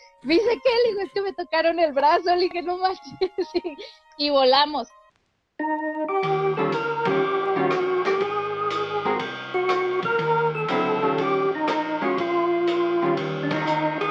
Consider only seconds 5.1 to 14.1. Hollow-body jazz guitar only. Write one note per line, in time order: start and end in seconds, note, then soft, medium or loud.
6.57 6.71 D#3 medium
6.57 6.71 G3 medium
6.57 6.71 C#4 medium
6.57 6.72 F4 medium
7.06 7.20 D#3 medium
7.06 7.21 G3 medium
7.06 7.21 C#4 medium
7.06 7.21 F4 medium
7.56 7.70 D#3 medium
7.56 7.70 G3 medium
7.56 7.70 C#4 medium
7.56 7.70 F4 medium
9.05 9.19 G#3 medium
9.05 9.19 C4 medium
9.05 9.19 F#4 medium
9.05 9.19 A#4 medium
10.69 10.99 D3 medium
10.69 10.99 F#3 medium
10.69 11.00 C4 medium
10.69 11.00 E4 medium
11.02 11.45 D#3 soft
11.02 11.45 G3 medium
11.02 11.45 C#4 medium
11.02 11.46 F4 medium
12.01 12.16 G#3 medium
12.01 12.16 C#4 medium
12.01 12.16 F4 medium
13.02 13.64 D#3 soft
13.02 13.64 G3 medium
13.02 13.64 C#4 medium
13.02 13.64 F4 medium